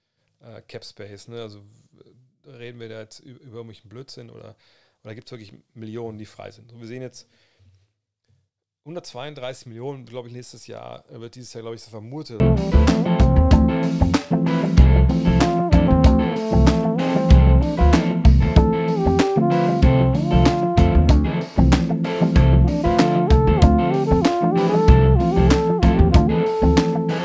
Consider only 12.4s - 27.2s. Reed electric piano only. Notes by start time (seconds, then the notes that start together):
Already playing: E3 F3 A3 C4
12.86 E3 F3 A3 C4
13.50 E3 F3 A3 C4
14.30 E3 F3 A3 C4
15.08 E3 F3 A3 C4
15.72 E3 F3 A3 C4
16.51 E3 F3 A3 C4
17.14 E3 F3 A3 C4
17.92 E3 F3 A3 B3
18.56 E3 F3 A3 C4
19.36 D3 F3 A3 C4
20.14 D3 F3 A3 D4
20.78 D3 F3 A3 C4
21.57 E3 F3 A3 C4
22.20 E3 F3 A3 C4
22.99 D3 F3 A3 D4
23.61 D3 F3 A3 C4
24.41 E3 F3 A3 D4
25.19 E3 F3 A3 C4
25.82 E3 F3 A3 C4
26.61 E3 F3 A3 C4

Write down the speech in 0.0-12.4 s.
äh, Cap Space? Ne? Also reden wir da jetzt über, über irgendwelchen Blödsinn oder, oder gibt es wirklich Millionen, die frei sind? Und wir sehen jetzt 132 Millionen, glaube ich, nächstes Jahr wird dieses Jahr, glaube ich, so vermutet.